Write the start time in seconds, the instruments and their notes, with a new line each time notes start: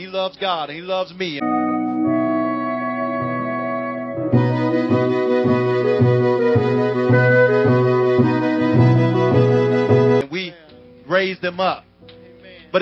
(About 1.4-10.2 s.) Already playing: harp B2 F#3 B3 D#4 B4, clarinet B3, oboe D#5, flute section F#5
1.49 harp D#5
1.68 harp B4
1.87 harp D#4
2.03 harp B2, oboe C#5, flute section E5
2.25 harp E4
2.44 harp C#5
2.63 harp E5
2.82 harp C#5
3.00 harp E4
3.20 harp B2
3.39 harp G#3
3.59 harp C#5
3.77 harp E5
3.97 harp C#5
4.17 harp B2 E4
4.21 harp D#4
4.26 harp F#4
4.30 cello section B2, clarinet D#4, harp B4, violin section D#5
4.35 viola section B3, violin section B4
4.53 viola section B3, violin section B4 D#5
4.71 viola section B3, clarinet E4, violin section B4 D#5
4.89 cello section B2, viola section B3, clarinet F#4, violin section B4 D#5
5.09 viola section B3, violin section B4 D#5
5.28 viola section B3, violin section B4 D#5
5.45 cello section B2, viola section B3, clarinet F#4, violin section B4 D#5
5.65 viola section B3, violin section B4 D#5
5.84 viola section B3, clarinet G#4, violin section B4 D#5
6.01 cello section B2, viola section B3, clarinet F#4, violin section B4 D#5
6.20 viola section B3, violin section B4 D#5
6.38 viola section B3, clarinet A#4, violin section B4 D#5
6.57 cello section B2, viola section B3, clarinet G#4, violin section B4 D#5
6.75 viola section B3, violin section B4 D#5
6.94 viola section B3, clarinet F#4, violin section B4 D#5
7.12 cello section B2, viola section B3, clarinet B4, violin section B4 D#5
7.30 viola section B3, violin section B4 D#5
7.46 viola section B3, clarinet G#4, violin section D#5
7.51 violin section B4
7.66 cello section B2, viola section B3, clarinet F#4, violin section B4 D#5
7.83 viola section B3, violin section D#5
7.87 violin section B4
8.02 viola section B3, violin section D#5
8.07 violin section B4
8.21 cello section B2, viola section B3, clarinet D#4, violin section B4 D#5
8.40 viola section B3, violin section B4 D#5
8.59 harp B2, viola section B3, violin section B4 D#5
8.65 harp E4
8.70 harp B3
8.77 cello section B2, timpani B2, viola section B3, clarinet E4, violin section B4 E5
8.96 viola section B3, violin section B4 E5
9.14 viola section B3, clarinet F#4, violin section B4 E5
9.33 cello section B2, viola section B3, clarinet G#4, violin section B4 E5
9.51 viola section B3, violin section B4 E5
9.70 viola section B3, violin section B4 E5
9.88 cello section B2, viola section B3, clarinet G#4, violin section B4 E5
10.07 viola section B3, violin section B4 E5